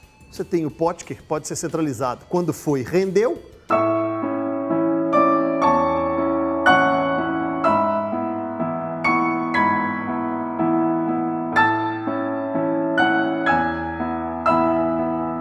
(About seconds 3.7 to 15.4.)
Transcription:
\new Staff \with { instrumentName = "Upright piano" } { \time 4/4 \key a \major \tempo 4 = 62 << { <e'' cis''' e'''>4. <d'' d'''>8 <cis'' a'' cis'''>4 <fis'' cis''' fis'''>4 | <e'' b'' e'''>4. <cis''' cis''''>8 <b'' gis''' b'''>2 | <a'' e''' a'''>4. <fis'' fis'''>8 <gis'' e''' gis'''>4 <e'' b'' e'''>8 r8 | } \\ { a,8 <cis' e'>8 <e cis' e'>8 <cis' e'>8 e,8 <cis' e'>8 <e cis' e'>8 <cis' e'>8 | gis,8 <b e'>8 <e b e'>8 <b e'>8 gis,8 <b e'>8 <e b e'>8 <b e'>8 | a,8 <cis' e'>8 <e cis' e'>8 <cis' e'>8 e,8 <b e'>8 <e b e'>8 <b e'>8 | } >> }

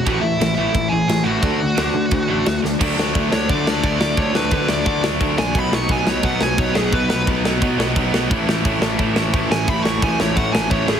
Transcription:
<<
  \new Staff \with { instrumentName = "Lead electric guitar" } { \time 4/4 \key d \lydian \tempo 4 = 175 <fis' fis''>8 <e' e''>4 <e' e''>4 <gis' gis''>4 <fis' fis''>8~ | <fis' fis''>2.~ <fis' fis''>8 r8 | r4. cis''8 d''2 | cis''8 b'8 b'8 d''4 r4 gis''8 |
b''8 cis'''8 gis''8 cis''8 fis''8 gis''8 cis''8 gis'8 | b'8 b'8 r2. | r2. r8 gis''8 | b''8 cis'''8 gis''8 cis''8 fis''8 gis''8 cis''8 gis'8 | }
  \new Staff \with { instrumentName = "Overdriven electric guitar" } { \time 4/4 \key d \lydian <a, e a>8 <a, e>8 <a, e>8 <a, e a>8 <a, e>8 <a, e>8 <a, e>8 <a, e a>8 | <d a d'>8 <d a>8 <d a d'>8 <d a>8 <d a>8 <d a d'>8 <d a>8 <d a>8 | <d fis a d'>8 <d fis a d'>8 <d fis a d'>8 <d fis a d'>8 <d fis a d'>8 <d fis a d'>8 <d fis a d'>8 <d fis a d'>8 | <d fis a d'>8 <d fis a d'>8 <d fis a d'>8 <d fis a d'>8 <d fis a d'>8 <d fis a d'>8 <d fis a d'>8 <d fis a d'>8 |
<b, fis b dis'>8 <b, fis b dis'>8 <b, fis b dis'>8 <b, fis b dis'>8 <b, fis b dis'>8 <b, fis b dis'>8 <b, fis b dis'>8 <b, fis b dis'>8 | <b, fis b dis'>8 <b, fis b dis'>8 <b, fis b dis'>8 <b, fis b dis'>8 <b, fis b dis'>8 <b, fis b dis'>8 <b, fis b dis'>8 <b, fis b dis'>8 | <a, e a cis' e'>8 <a, e a cis' e'>8 <a, e a cis' e'>8 <a, e a cis' e'>8 <a, e a cis' e'>8 <a, e a cis' e'>8 <a, e a cis' e'>8 <a, e a cis' e'>8 | <a, e a cis' e'>8 <a, e a cis' e'>8 <a, e a cis' e'>8 <a, e a cis' e'>8 <a, e a cis' e'>8 <a, e a cis' e'>8 <a, e a cis' e'>8 <a, e a cis' e'>8 | }
  \new Staff \with { instrumentName = "Distorted electric guitar" } { \clef bass \time 4/4 \key d \lydian <a, e a>8 <a, e>8 <a, e>8 <a, e a>8 <a, e>8 <a, e>8 <a, e>8 <a, e a>8 | <d a d'>8 <d a>8 <d a d'>8 <d a>8 <d a>8 <d a d'>8 <d a>8 <d a>8 | <d a d'>8 <d a d'>8 <d a d'>8 <d a d'>8 <d a d'>8 <d a d'>8 <d a d'>8 <d a d'>8 | <d a d'>8 <d a d'>8 <d a d'>8 <d a d'>8 <d a d'>8 <d a d'>8 <d a d'>8 <d a d'>8 |
<b, fis b>8 <b, fis b>8 <b, fis b>8 <b, fis b>8 <b, fis b>8 <b, fis b>8 <b, fis b>8 <b, fis b>8 | <b, fis b>8 <b, fis b>8 <b, fis b>8 <b, fis b>8 <b, fis b>8 <b, fis b>8 <b, fis b>8 <b, fis b>8 | <a, e a>8 <a, e a>8 <a, e a>8 <a, e a>8 <a, e a>8 <a, e a>8 <a, e a>8 <a, e a>8 | <a, e a>8 <a, e a>8 <a, e a>8 <a, e a>8 <a, e a>8 <a, e a>8 <a, e a>8 <a, e a>8 | }
  \new Staff \with { instrumentName = "Picked electric bass" } { \clef bass \time 4/4 \key d \lydian a,,8 a,,8 a,,8 a,,8 a,,8 a,,8 a,,8 a,,8 | d,4 d,8 d8 d,8 a,,8 d,8 d,8 | d,8 d,8 d,8 d,8 d8 d,8 d,8 d,8 | d,8 d,8 d,8 d,8 d8 d,8 d,8 ais,,8 |
b,,8 b,,8 b,,8 b,,8 b,8 b,,8 b,,8 b,,8 | b,,8 b,,8 b,,8 b,,8 b,8 b,,8 b,,8 b,,8 | a,,8 a,,8 a,,8 a,,8 a,8 a,,8 a,,8 a,,8 | a,,8 a,,8 a,,8 a,,8 a,8 a,,8 a,,8 a,,8 | }
  \new DrumStaff \with { instrumentName = "Drums" } \drummode { \time 4/4 <bd cymr>4 <cymr sn>4 <bd cymr>4 <cymr sn>4 | <bd cymr>4 <cymr sn>4 <bd cymr>4 <cymr sn>8 sn8 | <cymc bd>8 sn8 <cymc bd>8 sn8 <cymc bd>8 sn8 <cymc bd>8 sn8 | <cymc bd>8 sn8 <cymc bd>8 sn8 <cymc bd>8 sn8 <cymc bd>8 sn8 |
<cymc bd>8 sn8 <cymc bd>8 sn8 <cymc bd>8 sn8 <cymc bd>8 sn8 | <cymc bd>8 sn8 <cymc bd>8 sn8 <cymc bd>8 sn8 <cymc bd>8 sn8 | <cymc bd>8 sn8 <cymc bd>8 sn8 <cymc bd>8 sn8 <cymc bd>8 sn8 | <cymc bd>8 sn8 <cymc bd>8 sn8 <cymc bd>8 sn8 <cymc bd>8 sn8 | }
>>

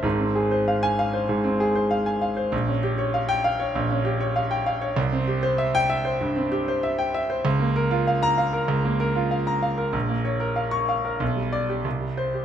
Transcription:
\new Staff \with { instrumentName = "Grand piano" } { \time 4/4 \key f \minor \tempo 4 = 96 << { r4 r16 aes''8 r2 r16 | r4 r16 g''8 r2 r16 | r4 r16 g''8 r2 r16 | r4 r16 bes''8 r2 r16 |
r4 r16 des'''8 r8. d''8 r8 c''8 | } \\ { <aes,, aes,>16 c'16 aes'16 c''16 f''8 f''16 c''16 aes,16 c'16 aes'16 c''16 f''16 aes''16 f''16 c''16 | bes,,16 des'16 g'16 des''16 f''8 f''16 des''16 bes,,16 des'16 g'16 des''16 f''16 g''16 f''16 des''16 | c,16 c'16 g'16 c''16 e''8 e''16 c''16 g,16 c'16 g'16 c''16 e''16 g''16 e''16 c''16 | des,16 bes16 bes'16 f'16 f''8 f''16 bes'16 des,16 bes16 bes'16 f'16 f''16 bes''16 f''16 bes'16 |
bes,,16 bes16 des''16 bes'16 f''8 f''16 bes'16 b,,16 g8 g'16 c,16 g8 g'16 | } >> }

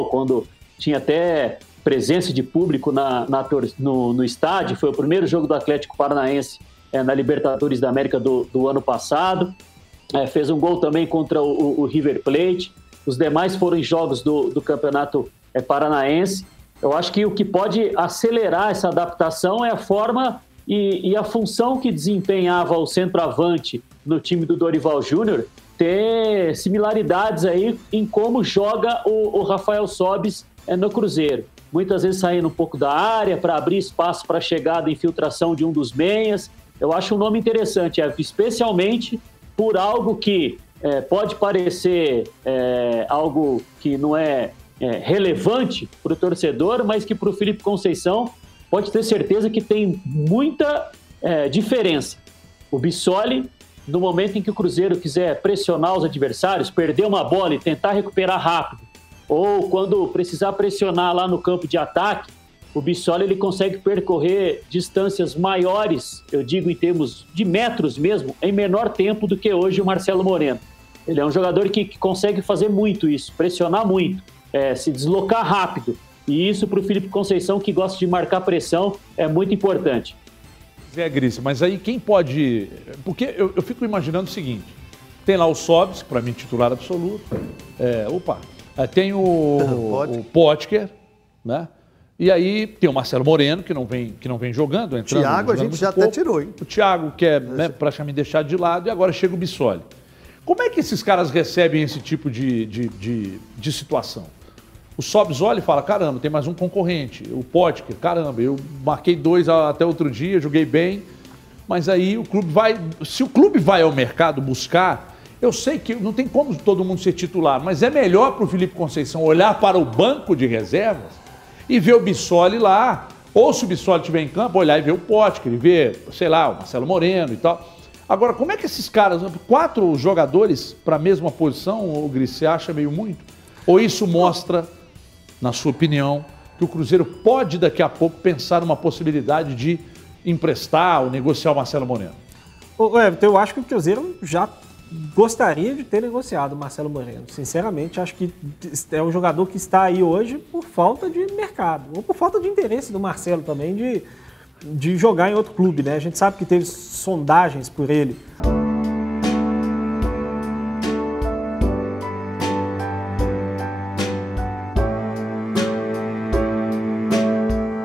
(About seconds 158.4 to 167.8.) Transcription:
<<
  \new Staff \with { instrumentName = "Felt piano" } { \time 4/4 \key d \major \tempo 4 = 76 << { d''4 fis''4. r4 e''8 | d''8 b''8 a''8 g''4 g''4 fis''8 | g''2 r4 e''4 | } \\ { <a d' fis' b'>4 <a d' fis' b'>4 <a d' fis' b'>4 <a d' fis' a'>4 | <g d' fis' b'>4 <g d' fis' b'>4 <fis g d' b'>4 <fis g d' b'>4 | <a e' g' cis''>4 <a e' g' cis''>4 <a e' g' cis''>4 <a e' g' cis''>4 | } >> }
  \new Staff \with { instrumentName = "Felt piano" } { \clef bass \time 4/4 \key d \major <d, d>1 | <g,, g,>1 | <a,, a,>1 | }
  \new Staff \with { instrumentName = "Harmonium" } { \time 4/4 \key d \major <b a'>1~ | <b a'>1 | g'1 | }
  \new Staff \with { instrumentName = "Harmonium" } { \clef bass \time 4/4 \key d \major <d a>1 | d1 | <e a>1 | }
  \new Staff \with { instrumentName = "Cello" } { \clef bass \time 4/4 \key d \major d,1 | g,1 | a,1 | }
  \new DrumStaff \with { instrumentName = "Drums" } \drummode { \time 4/4 <hh bd>8 hh8 <hh sn>8 hh8 <hh bd>8 hh8 <hh sn>8 <hh bd>8 | <hh bd>8 hh8 <hh sn>8 hh8 <hh bd>8 hh8 <hh sn>8 <hh bd>8 | <hh bd>8 hh8 <hh sn>8 hh8 <hh bd>8 hh8 <hh sn>8 <hh bd>8 | }
>>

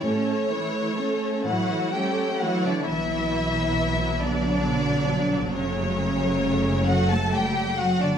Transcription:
<<
  \new Staff \with { instrumentName = "Violin section" } { \time 6/8 \key b \minor \tempo 4. = 45 cis''4. fis''8 g''8 fis''16 d''16 | e''4. d''4. | cis''4. fis''16 a''16 g''8 fis''16 d''16 | }
  \new Staff \with { instrumentName = "Violin section" } { \time 6/8 \key b \minor << { <cis' a'>8 <e' cis''>8 <cis' a'>8 <e' cis''>8 <cis' a'>8 <e' cis''>8 | r2. | r2. | } \\ { r4. fis'8 g'8 fis'16 d'16 | e'4. d'4. | cis'4. fis'16 a'16 g'8 fis'16 d'16 | } >> }
  \new Staff \with { instrumentName = "Viola section" } { \time 6/8 \key b \minor << { cis'8 a8 cis'8 a8 cis'8 a8 | b2. | a2. | } \\ { a8 e8 a8 e8 a8 e8 | fis2.~ | fis2. | } >> }
  \new Staff \with { instrumentName = "Cello section" } { \clef bass \time 6/8 \key b \minor << { r4. fis8 g8 fis16 d16 | e4. d4. | cis4. fis16 a16 g8 fis16 d16 | } \\ { a,4. a,4. | r2. | r2. | } >> }
  \new Staff \with { instrumentName = "Double bass section" } { \clef bass \time 6/8 \key b \minor r2. | b,,2. | fis,,2. | }
>>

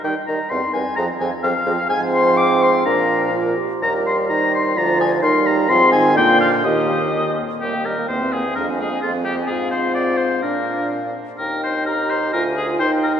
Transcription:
<<
  \new Staff \with { instrumentName = "Oboe" } { \time 2/4 \key ees \major \tempo 4 = 127 g''8 bes''8 c'''8 aes''8 | bes''8 aes''8 f''4 | aes''8 c'''8 d'''8 c'''8 | bes''4 r4 |
bes''8 c'''8 bes''8 c'''8 | bes''8 aes''8 c'''8 bes''8 | c'''8 aes''8 g''8 f''8 | ees''4. r8 |
g'8 bes'8 c''8 aes'8 | bes'8 aes'8 f'8 g'8 | aes'8 c''8 d''8 c''8 | bes'4 r4 |
bes'8 c''8 bes'8 c''8 | bes'8 aes'8 c''8 bes'8 | }
  \new Staff \with { instrumentName = "Flute" } { \time 2/4 \key ees \major bes'8 bes'8 bes'8 bes'8 | aes'8 aes'8 aes'8 aes'8 | c''2 | bes'4. r8 |
bes'4 c''4 | d''4 bes'4 | f'4 f'4 | g'4. r8 |
ees''16 g''16 ees''16 g''16 g''16 e''16 g''16 e''16 | f''16 aes''16 f''16 aes''16 f''16 aes''16 f''16 aes''16 | f''2 | f''4. r8 |
g''4 bes''4 | aes''4 g''4 | }
  \new Staff \with { instrumentName = "Clarinet" } { \time 2/4 \key ees \major ees'8 ees'8 c'8 c'8 | c'8 c'8 c'8 c'8 | c'2 | d'4 f'8 g'8 |
g'4 ees'4 | f'4 ees'4 | c'4 bes4 | bes4. r8 |
bes4 c'4 | d'4 c'4 | f'2 | d'4. r8 |
r4 g'4 | f'4 ees'4 | }
  \new Staff \with { instrumentName = "French horn" } { \clef bass \time 2/4 \key ees \major g8 g8 g8 g8 | f8 f8 f8 f8 | f2 | f4. r8 |
g2 | f4 g4 | f8 ees8 d4 | ees4. r8 |
g16 bes16 g16 bes16 bes16 c'16 bes16 c'16 | aes16 c'16 aes16 c'16 aes16 c'16 aes16 c'16 | c'2 | d'4. r8 |
ees'2 | f'4 ees'4 | }
  \new Staff \with { instrumentName = "Bassoon" } { \clef bass \time 2/4 \key ees \major ees8 ees8 e,8 e,8 | f,8 f,8 f,8 f,8 | aes,2 | bes,4. r8 |
ees,4 ees4 | d,4 ees,4 | aes,4 bes,4 | ees,4. r8 |
ees,4 e,4 | f,4 f,4 | aes,2 | bes,4. r8 |
ees,2 | d,4 ees,4 | }
>>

